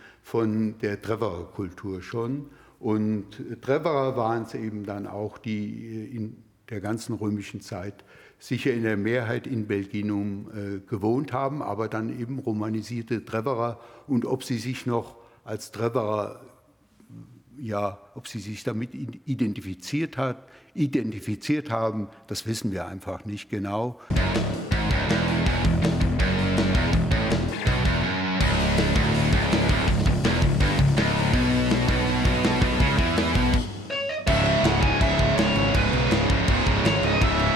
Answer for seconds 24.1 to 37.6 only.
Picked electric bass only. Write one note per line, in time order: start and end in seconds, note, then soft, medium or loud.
24.17 24.33 F#1 loud
24.34 24.52 C#1 medium
24.72 24.89 G#1 loud
24.91 25.08 C#1 medium
25.08 25.43 E1 medium
25.46 25.63 E1 medium
25.65 25.82 E1 medium
25.82 26.00 E1 medium
26.01 26.18 E1 medium
26.20 26.71 F#1 medium
26.75 26.92 E1 medium
26.93 27.10 E1 medium
27.11 27.29 A1 loud
27.29 27.47 E1 medium
27.67 27.84 B1 loud
27.85 28.03 E1 medium
28.41 28.92 C#1 loud
28.96 29.30 D1 loud
29.33 29.67 C#1 loud
29.69 29.86 D1 loud
29.88 30.05 C#1 medium
30.06 30.23 C#1 medium
30.24 30.41 E1 loud
30.42 30.59 C#1 medium
30.60 30.78 G1 loud
30.79 30.96 C#1 medium
30.97 31.31 C#1 medium
31.33 31.85 B1 loud
31.88 32.23 B1 medium
32.25 32.59 B1 loud
32.62 32.79 B1 medium
32.80 32.97 C#2 loud
32.98 33.33 E2 medium
33.35 33.52 B1 loud
34.28 34.55 C#1 medium
34.64 34.91 C#1 loud
35.01 35.14 C#1 loud
35.19 35.33 C#1 medium
35.37 35.51 C#1 medium
35.55 35.69 G#1 medium
35.75 35.88 C#1 loud
35.93 36.07 B1 loud
36.11 36.25 C#1 loud
36.30 36.43 C#1 loud
36.48 36.62 C#1 loud
36.67 36.80 C#1 loud
36.84 36.98 G#1 loud
37.02 37.16 C#1 medium
37.21 37.49 C#1 loud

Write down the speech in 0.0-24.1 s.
von der Treverer Kultur schon. Und Treverer waren es eben dann auch, die in der ganzen römischen Zeit sicher in der Mehrheit in Belginum äh, gewohnt haben, aber dann eben romanisierte Treverer. Und ob sie sich noch als Treverer, ja, ob sie sich damit identifiziert hat, identifiziert haben, das wissen wir einfach nicht genau.